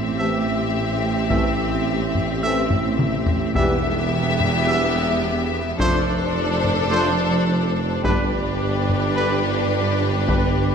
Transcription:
Already playing: double bass section A1, tuba A1, cello section A2, viola section C4, violin section G4 E5
0.18 trombone section E3 A3, french horn section C4 G4, trumpet E5
1.30 trombone section E3 A3, french horn section C4 G4, trumpet E5, taiko
2.15 taiko low-mid
2.43 trombone section E3 A3, french horn section C4 G4, trumpet E5
2.70 taiko low-mid
2.99 taiko mid
3.26 taiko low
3.55 tuba E1, double bass section E1, cello section E2, timpani E2, trombone section E3 G3, french horn section B3 G4, viola section B3, violin section G4 E5, trumpet E5, taiko
4.40 taiko low-mid
4.66 trombone section E3 G3, french horn section B3 G4, trumpet E5
5.78 double bass section F1, tuba F1, cello section F2, trombone section F3 A3, viola section D4, french horn section D4 F4, violin section A4 C5, trumpet C5, taiko
6.64 taiko low-mid
6.90 trombone section F3 A3, french horn section D4 F4, trumpet C5
8.03 tuba G1, double bass section G1, cello section G2, trombone section D3 G3, french horn section D4 G4, viola section D4, violin section G4 B4, trumpet B4, taiko
8.89 taiko low-mid
9.16 trombone section D3 G3, french horn section D4 G4, trumpet B4
10.28 trombone section D3 G3, french horn section D4 G4, trumpet B4, taiko

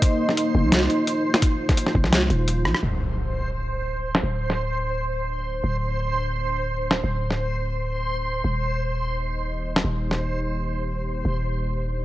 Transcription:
Already playing: analog synth pad A#3 D#4 G4 D#5, synth texture C5
0.02 kick, closed hi-hat
0.26 analog synth pad F4, snare
0.37 closed hi-hat
0.55 808-style bass F1
0.64 808-style bass C2
0.72 snare, closed hi-hat
0.90 closed hi-hat
1.07 closed hi-hat
1.34 snare
1.42 kick, closed hi-hat
1.69 kick, snare, closed hi-hat
1.77 closed hi-hat
1.86 snare
1.95 808-style bass F1, kick
2.04 808-style bass C2, snare
2.13 snare, closed hi-hat
2.30 808-style bass D#1, closed hi-hat
2.48 closed hi-hat
2.65 808-style bass A#1, cross-stick
2.75 cross-stick
2.82 808-style bass D1, analog synth pad A3, synth texture C5, impact
3.01 analog synth pad D4
3.56 analog synth pad D5
4.15 snare
4.23 808-style bass D1
4.50 snare
5.64 808-style bass D1
6.91 snare
7.04 808-style bass D1
7.31 snare
8.44 808-style bass D#1, analog synth pad A#3
8.59 analog synth pad D#4
8.82 analog synth pad D#5
8.94 analog synth pad G4
9.76 snare
9.84 808-style bass D#1
10.11 snare
11.25 808-style bass D#1
11.68 analog synth pad D5

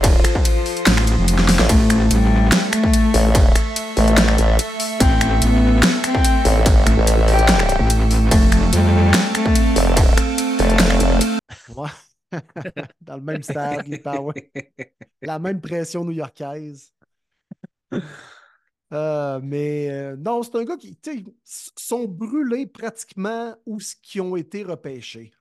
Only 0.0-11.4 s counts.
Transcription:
Already playing: wobble bass F1, ambient pad F3 F4 A4 C5
0.04 kick, closed hi-hat, ride
0.24 finger snap, closed hi-hat
0.35 kick
0.45 closed hi-hat, ride
0.66 open hi-hat
0.77 closed hi-hat
0.86 wobble bass A1, snare, closed hi-hat, ride
0.97 finger snap
1.07 closed hi-hat
1.18 wobble bass F1
1.28 closed hi-hat, ride
1.39 snare
1.49 snare, open hi-hat
1.59 wobble bass A1, snare
1.69 wobble bass A1, cello A3, ambient pad A3 A4 E5, kick, closed hi-hat, ride
1.90 finger snap, closed hi-hat
2.11 wobble bass A1, cello G3, closed hi-hat, ride
2.52 snare, closed hi-hat, ride
2.73 cello A3, finger snap, closed hi-hat
2.83 kick
2.93 closed hi-hat, ride
3.14 wobble bass A1, open hi-hat
3.35 kick, closed hi-hat, ride
3.55 finger snap, closed hi-hat
3.76 closed hi-hat, ride
3.97 wobble bass A1, cello A3, open hi-hat
4.08 closed hi-hat
4.18 snare, closed hi-hat, ride
4.28 finger snap
4.38 wobble bass A1, closed hi-hat
4.59 closed hi-hat, ride
4.80 open hi-hat
5.00 wobble bass A1, cello C4, kick, closed hi-hat, ride
5.21 finger snap, closed hi-hat
5.42 wobble bass A1, cello B3, closed hi-hat, ride
5.83 snare, closed hi-hat, ride
6.04 cello C4, finger snap, closed hi-hat
6.15 kick
6.24 closed hi-hat, ride
6.45 wobble bass A1, open hi-hat
6.66 kick, closed hi-hat, ride
6.87 wobble bass A1, finger snap, closed hi-hat
6.97 wobble bass A1
7.07 closed hi-hat, ride
7.28 cello G4, open hi-hat
7.39 closed hi-hat
7.49 snare, closed hi-hat, ride
7.59 finger snap
7.69 closed hi-hat
7.80 wobble bass A1
7.90 closed hi-hat, ride
8.11 open hi-hat
8.31 wobble bass F1, ambient pad A3 C4 F5, cello A3, kick, closed hi-hat, ride
8.52 finger snap, closed hi-hat
8.73 wobble bass F2, cello G3, closed hi-hat, ride
9.14 snare, closed hi-hat, ride
9.35 cello A3, finger snap, closed hi-hat
9.46 kick
9.55 closed hi-hat, ride
9.76 wobble bass F1, open hi-hat
9.97 kick, closed hi-hat, ride
10.18 finger snap, closed hi-hat
10.38 closed hi-hat, ride
10.59 wobble bass F1, cello A3, open hi-hat
10.70 closed hi-hat
10.80 snare, closed hi-hat, ride
10.90 finger snap
11.00 wobble bass F1, closed hi-hat
11.21 closed hi-hat, ride

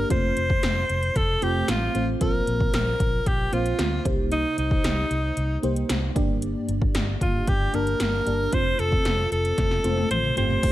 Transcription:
Already playing: fm electric piano A#3 D4 G4 D5, alto saxophone A#4
0.09 fingered electric bass F1, fm electric piano A3 C4 F4 C5, alto saxophone C5, kick, closed hi-hat
0.37 fingered electric bass F1, closed hi-hat
0.50 kick
0.63 fingered electric bass F1, snare, closed hi-hat
0.89 fingered electric bass F1, closed hi-hat
1.03 closed hi-hat
1.16 fingered electric bass F1, alto saxophone A4, kick, closed hi-hat
1.41 fingered electric bass F1, fm electric piano A3 C4 F4 C5, alto saxophone G4, closed hi-hat
1.68 fingered electric bass A1, alto saxophone F4, snare, closed hi-hat
1.94 fingered electric bass A1, fm electric piano A3 C4 F4 C5, closed hi-hat
2.20 fingered electric bass A#1, fm electric piano A#2 A#3 C4 F4 C5, alto saxophone A#4, kick, closed hi-hat
2.47 fingered electric bass A#1, closed hi-hat
2.60 kick
2.74 fingered electric bass A#1, alto saxophone A#4, snare, closed hi-hat
3.00 fingered electric bass A#1, kick, closed hi-hat
3.26 fingered electric bass A#1, alto saxophone G4, kick, closed hi-hat
3.52 fingered electric bass A#1, fm electric piano A#3 C4 F4 C5, alto saxophone F4, closed hi-hat
3.66 closed hi-hat
3.79 fingered electric bass D2, snare, closed hi-hat
4.05 fingered electric bass C2, fm electric piano C3 A#3 D#4 G4 C5, kick, closed hi-hat
4.32 alto saxophone D#4, closed hi-hat
4.58 fingered electric bass C2, alto saxophone D#4, closed hi-hat
4.71 kick
4.84 fingered electric bass C2, snare, closed hi-hat
5.10 fingered electric bass C2, closed hi-hat
5.37 fingered electric bass C2, closed hi-hat
5.62 fingered electric bass C2, fm electric piano A#3 D#4 G4 C5, closed hi-hat
5.76 closed hi-hat
5.89 fingered electric bass C2, snare, closed hi-hat
6.15 fingered electric bass G1, fm electric piano G2 A#3 D4 G4 D5, kick, closed hi-hat
6.42 closed hi-hat
6.68 fingered electric bass G1, closed hi-hat
6.82 kick
6.95 fingered electric bass G1, snare, closed hi-hat
7.21 fingered electric bass G1, alto saxophone F4, kick, closed hi-hat
7.47 fingered electric bass G1, alto saxophone G4, kick, closed hi-hat
7.73 fingered electric bass G1, fm electric piano A#3 D4 G4 A5, alto saxophone A#4, closed hi-hat
7.87 closed hi-hat
8.00 fingered electric bass G1, snare, closed hi-hat
8.26 fingered electric bass G1, fm electric piano A#3 D4 G4 D5, closed hi-hat
8.52 fingered electric bass F1, fm electric piano A3 C4 F4 C5, alto saxophone C5, kick, closed hi-hat
8.79 fingered electric bass F1, alto saxophone A4, closed hi-hat
8.92 kick
9.05 fingered electric bass F1, snare, closed hi-hat
9.31 fingered electric bass F1, alto saxophone A4, closed hi-hat
9.45 closed hi-hat
9.58 fingered electric bass F1, kick, snare, closed hi-hat
9.71 snare
9.84 fingered electric bass F1, fm electric piano A3 C4 F4 C5, closed hi-hat, high tom
9.97 high tom
10.11 fingered electric bass A1, alto saxophone C5, closed hi-hat, mid tom
10.24 mid tom
10.36 fingered electric bass G1, fm electric piano A3 C4 F4 G4, alto saxophone C5, closed hi-hat, floor tom
10.50 floor tom
10.62 fingered electric bass F1, analog synth pad F3, fm electric piano A3 F4 G4 C5, kick, closed hi-hat, crash

